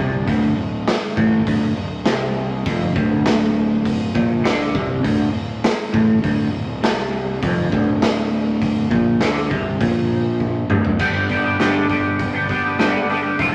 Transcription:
0.00 0.25 C2 medium
0.00 0.26 C3 loud
0.27 0.55 D1 medium
0.27 0.56 D2 loud
0.27 kick loud
0.27 open hi-hat medium
0.57 0.84 D1 medium
0.57 0.81 D2 medium
0.87 snare loud
0.87 open hi-hat medium
1.16 1.44 A1 medium
1.16 1.45 A2 loud
1.16 kick loud
1.46 1.74 D1 loud
1.46 1.75 D2 medium
1.46 kick medium
1.46 open hi-hat medium
1.76 2.04 D1 medium
1.76 2.00 D2 medium
2.05 2.61 C2 medium
2.05 2.65 C3 loud
2.05 snare loud
2.05 open hi-hat medium
2.66 2.93 F1 medium
2.66 2.94 F2 medium
2.66 kick loud
2.66 open hi-hat medium
2.96 4.11 D1 medium
2.96 4.14 D2 loud
2.96 kick loud
3.26 snare loud
3.26 open hi-hat medium
3.85 kick medium
3.85 open hi-hat medium
4.15 4.43 A#1 medium
4.15 4.44 A#2 loud
4.15 kick loud
4.44 4.72 D2 medium
4.44 4.73 D3 loud
4.44 snare loud
4.44 open hi-hat medium
4.60 snare soft
4.74 5.02 C2 medium
4.74 5.03 C3 loud
4.74 kick loud
5.03 5.32 D1 medium
5.03 5.31 D2 loud
5.03 kick loud
5.03 open hi-hat medium
5.33 5.61 D1 medium
5.33 5.57 D2 medium
5.64 snare loud
5.64 open hi-hat medium
5.93 6.21 A1 medium
5.93 6.22 A2 loud
5.93 kick loud
6.22 6.51 D1 loud
6.22 6.51 D2 loud
6.22 kick loud
6.22 open hi-hat medium
6.52 6.80 D1 medium
6.52 6.76 D2 medium
6.82 7.38 C2 medium
6.82 7.41 C3 loud
6.82 snare loud
6.82 open hi-hat medium
6.98 snare soft
7.43 7.70 F1 medium
7.43 7.71 F2 loud
7.43 kick loud
7.43 open hi-hat medium
7.72 8.87 D1 medium
7.72 8.90 D2 loud
7.72 kick loud
8.02 snare loud
8.02 open hi-hat medium
8.62 kick loud
8.62 open hi-hat medium
8.91 9.19 A#1 medium
8.91 9.20 A#2 loud
8.91 kick loud
9.21 9.49 D2 medium
9.21 9.50 D3 loud
9.21 snare loud
9.21 open hi-hat medium
9.36 snare soft
9.50 9.79 C2 medium
9.50 9.79 C3 medium
9.50 kick loud
9.80 10.66 A#1 medium
9.80 10.69 A#2 loud
9.80 kick loud
9.80 open hi-hat medium
10.40 kick medium
10.70 10.97 D1 medium
10.70 10.99 D2 loud
10.70 mid tom medium
10.85 floor tom medium
10.99 12.15 G1 medium
10.99 11.44 G2 medium
10.99 11.44 D3 medium
10.99 11.15 G3 medium
10.99 11.14 B3 medium
10.99 11.14 D4 medium
10.99 11.13 G4 medium
10.99 kick loud
10.99 crash medium
11.14 11.28 G3 soft
11.14 11.29 B3 medium
11.14 11.30 D4 medium
11.14 11.30 G4 medium
11.29 11.45 G3 medium
11.29 11.44 B3 medium
11.29 11.44 D4 medium
11.29 11.43 G4 medium
11.29 kick medium
11.29 open hi-hat soft
11.44 11.58 G3 soft
11.44 11.59 B3 medium
11.44 11.60 D4 medium
11.44 11.60 G4 medium
11.59 12.19 G2 medium
11.59 12.19 D3 medium
11.59 11.88 G3 medium
11.59 11.88 B3 medium
11.59 11.89 D4 medium
11.59 11.89 G4 medium
11.59 snare medium
11.59 open hi-hat medium
11.89 12.34 G3 medium
11.89 12.33 B3 medium
11.89 12.34 D4 medium
11.89 12.32 G4 medium
11.89 kick medium
11.89 open hi-hat soft
12.19 12.46 G1 medium
12.19 kick loud
12.19 open hi-hat medium
12.34 12.48 G3 medium
12.34 12.48 B3 medium
12.34 12.50 D4 medium
12.34 12.49 G4 medium
12.49 12.65 G3 medium
12.49 12.64 B3 medium
12.49 12.65 D4 medium
12.49 12.63 G4 medium
12.49 kick medium
12.49 open hi-hat soft
12.64 12.78 G3 medium
12.64 12.78 B3 medium
12.64 12.79 D4 medium
12.64 12.79 G4 medium
12.79 13.37 G2 medium
12.79 13.37 D3 medium
12.79 13.07 G3 medium
12.79 13.08 B3 medium
12.79 13.10 D4 medium
12.79 13.09 G4 medium
12.79 snare loud
12.79 open hi-hat medium
13.09 13.24 G3 medium
13.09 13.24 B3 medium
13.09 13.24 D4 medium
13.09 13.22 G4 medium
13.09 open hi-hat soft
13.23 13.38 G3 medium
13.23 13.37 B3 medium
13.23 13.40 D4 medium
13.23 13.37 G4 medium
13.38 13.54 F1 loud
13.38 13.54 D2 medium
13.38 13.54 A2 medium
13.38 13.52 D3 medium
13.38 13.52 A3 medium
13.38 13.52 C4 medium
13.38 13.51 F4 medium
13.38 kick medium
13.38 open hi-hat medium

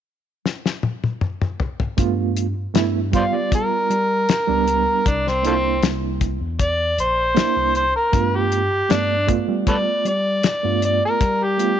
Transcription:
0.46 snare medium
0.66 snare medium
0.83 high tom medium
1.04 high tom medium
1.21 mid tom medium
1.42 mid tom medium
1.60 floor tom medium
1.80 floor tom medium
1.97 2.53 G2 medium
1.97 2.44 A3 medium
1.97 2.45 B3 medium
1.97 2.45 F4 medium
1.97 kick loud
1.97 closed hi-hat medium
2.37 closed hi-hat medium
2.56 2.66 G2 soft
2.74 3.11 G2 medium
2.74 2.98 A3 medium
2.74 2.99 B3 medium
2.74 2.99 E4 medium
2.74 snare loud
2.74 closed hi-hat medium
3.12 3.23 G2 soft
3.12 3.94 G3 medium
3.12 3.95 B3 medium
3.12 3.95 F4 medium
3.12 kick medium
3.12 closed hi-hat medium
3.16 3.23 C5 medium
3.16 3.25 D5 medium
3.16 3.37 F5 medium
3.33 3.69 G3 medium
3.33 3.52 D5 medium
3.52 5.09 A#4 medium
3.52 kick loud
3.52 closed hi-hat medium
3.90 4.26 G3 medium
3.90 closed hi-hat medium
4.29 snare loud
4.29 closed hi-hat medium
4.47 4.85 C#2 medium
4.47 5.05 G3 medium
4.47 5.05 B3 medium
4.47 5.06 D4 medium
4.68 closed hi-hat medium
5.06 5.79 C2 loud
5.06 5.30 D4 medium
5.06 kick loud
5.06 closed hi-hat medium
5.27 5.44 C4 medium
5.27 snare soft
5.43 6.37 A#3 medium
5.43 6.38 D4 medium
5.43 6.38 E4 medium
5.43 closed hi-hat medium
5.47 5.54 F3 medium
5.47 5.53 A3 medium
5.47 5.83 C4 medium
5.82 6.37 C2 medium
5.82 snare loud
5.82 closed hi-hat medium
6.21 kick medium
6.21 closed hi-hat medium
6.41 6.94 E2 medium
6.59 6.98 D5 medium
6.59 kick loud
6.59 closed hi-hat medium
6.98 7.33 A#1 medium
6.98 7.74 C5 medium
6.98 closed hi-hat medium
7.35 7.82 A#3 medium
7.35 7.83 D4 medium
7.35 7.83 E4 medium
7.35 snare loud
7.35 closed hi-hat medium
7.57 7.92 C2 medium
7.75 7.95 C5 medium
7.75 closed hi-hat medium
7.96 8.37 A#4 loud
8.12 8.68 G2 medium
8.12 8.60 A3 medium
8.12 8.60 B3 medium
8.12 8.61 F4 medium
8.12 kick loud
8.12 closed hi-hat medium
8.36 8.93 G4 medium
8.52 closed hi-hat medium
8.72 8.81 G2 soft
8.89 9.26 G2 medium
8.89 9.14 A3 medium
8.89 9.14 B3 medium
8.89 9.15 D4 medium
8.89 9.28 D4 medium
8.89 snare loud
8.89 closed hi-hat medium
9.27 9.39 G2 soft
9.27 10.09 A3 medium
9.27 10.10 B3 medium
9.27 10.10 F4 medium
9.27 kick medium
9.27 closed hi-hat medium
9.48 9.84 G3 medium
9.67 9.76 A4 medium
9.67 9.76 B4 medium
9.67 10.05 D5 medium
9.67 kick loud
9.67 closed hi-hat medium
10.05 10.41 G3 medium
10.05 10.81 D5 medium
10.05 closed hi-hat medium
10.43 snare loud
10.43 closed hi-hat medium
10.63 11.00 G2 medium
10.63 11.21 A3 medium
10.63 11.21 B3 medium
10.63 11.22 F4 medium
10.82 11.03 D5 medium
10.82 closed hi-hat medium
11.05 11.45 A#4 medium
11.21 11.79 G3 medium
11.21 kick loud
11.21 closed hi-hat medium
11.43 11.79 G4 medium
11.58 11.79 A3 medium
11.58 11.79 B3 medium
11.58 11.79 F4 medium
11.58 closed hi-hat medium

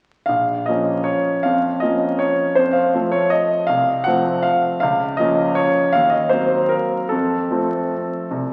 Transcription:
0.26 0.66 A#1 soft
0.26 0.66 F5 medium
0.66 1.42 F3 soft
0.66 1.42 A#3 soft
0.66 1.43 C#4 soft
0.66 1.06 D#5 medium
1.04 1.44 C#5 medium
1.43 1.82 F2 soft
1.43 1.82 F5 medium
1.80 2.54 F3 soft
1.80 2.54 A#3 soft
1.80 2.54 C#4 soft
1.80 2.20 D#5 medium
2.19 2.57 C#5 medium
2.55 2.94 F2 soft
2.55 2.75 C5 medium
2.73 3.12 F5 medium
2.95 3.66 F3 soft
2.95 3.65 A3 soft
2.95 3.66 C4 soft
3.12 3.32 C#5 medium
3.30 3.68 D#5 medium
3.67 4.05 C2 soft
3.67 4.05 F5 medium
4.04 4.78 F3 soft
4.04 4.78 A3 soft
4.04 4.79 C4 soft
4.04 4.43 F#5 medium
4.43 4.79 F5 medium
4.80 5.18 C#2 soft
4.80 5.18 F5 medium
5.17 5.90 F3 soft
5.17 5.90 A#3 soft
5.17 5.90 C#4 soft
5.17 5.56 D#5 medium
5.55 5.93 C#5 medium
5.93 6.30 D#2 soft
5.93 6.11 F5 medium
6.10 6.30 D#5 medium
6.29 7.07 F#3 soft
6.29 7.07 A#3 soft
6.29 7.08 C4 soft
6.29 6.70 C5 medium
6.69 7.10 A#4 medium
7.09 7.50 F2 soft
7.09 8.52 A4 medium
7.51 8.28 F3 soft
7.51 8.28 A3 soft
7.51 8.28 C4 soft
8.31 8.52 C2 soft

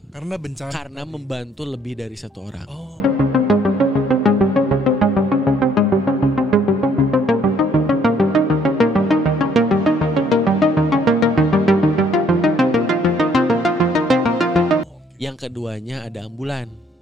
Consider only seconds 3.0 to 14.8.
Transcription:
3.04 3.11 C#4 medium
3.19 3.27 C#3 medium
3.35 3.45 C4 medium
3.50 3.54 G#3 loud
3.65 3.72 G3 medium
3.80 3.87 C#4 medium
3.95 4.02 C#3 medium
4.10 4.21 C4 medium
4.26 4.30 G#3 loud
4.41 4.48 G3 medium
4.56 4.63 C#4 medium
4.71 4.78 C#3 medium
4.86 4.97 C4 medium
5.01 5.06 G#3 medium
5.17 5.24 G3 medium
5.32 5.39 C#4 medium
5.47 5.54 C#3 medium
5.62 5.73 C4 medium
5.77 5.81 G#3 loud
5.92 5.99 G3 medium
6.07 6.14 C#4 medium
6.23 6.30 C#3 medium
6.38 6.48 C4 medium
6.53 6.57 G#3 loud
6.68 6.75 G3 medium
6.83 6.90 C#4 medium
6.98 7.05 C#3 medium
7.13 7.24 C4 medium
7.29 7.33 A#3 loud
7.44 7.51 G3 medium
7.59 7.66 D#4 medium
7.74 7.81 D#3 medium
7.89 8.00 C#4 medium
8.04 8.09 A#3 loud
8.20 8.27 G3 medium
8.35 8.42 D#4 medium
8.50 8.57 D#3 medium
8.65 8.76 C#4 medium
8.80 8.84 A#3 loud
8.95 9.02 G3 medium
9.11 9.18 D#4 medium
9.26 9.33 D#3 medium
9.41 9.51 C#4 medium
9.56 9.60 A#3 loud
9.71 9.78 G3 medium
9.86 9.93 D#4 medium
10.01 10.08 D#3 medium
10.16 10.27 C#4 medium
10.32 10.36 A#3 loud
10.47 10.54 G3 medium
10.62 10.69 D#4 medium
10.77 10.84 D#3 medium
10.92 11.03 C#4 medium
11.07 11.12 A#3 loud
11.22 11.27 A#3 loud
11.38 11.45 D#3 medium
11.53 11.64 G3 medium
11.68 11.72 G3 loud
11.83 11.94 D#3 medium
11.98 12.05 G3 medium
12.13 12.21 F4 medium
12.29 12.36 F3 medium
12.44 12.54 D#4 medium
12.59 12.63 C4 medium
12.74 12.81 A#3 medium
12.89 12.96 F4 medium
13.04 13.12 F3 medium
13.20 13.30 D#4 medium
13.35 13.39 C4 loud
13.50 13.57 A#3 medium
13.65 13.72 F4 medium
13.80 13.87 F3 medium
13.95 14.06 D#4 medium
14.10 14.15 C4 loud
14.25 14.33 A#3 medium
14.41 14.48 F4 medium
14.56 14.63 F3 medium
14.71 14.82 D#4 medium

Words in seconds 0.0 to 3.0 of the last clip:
Karena bencana. Karena membantu lebih dari satu orang.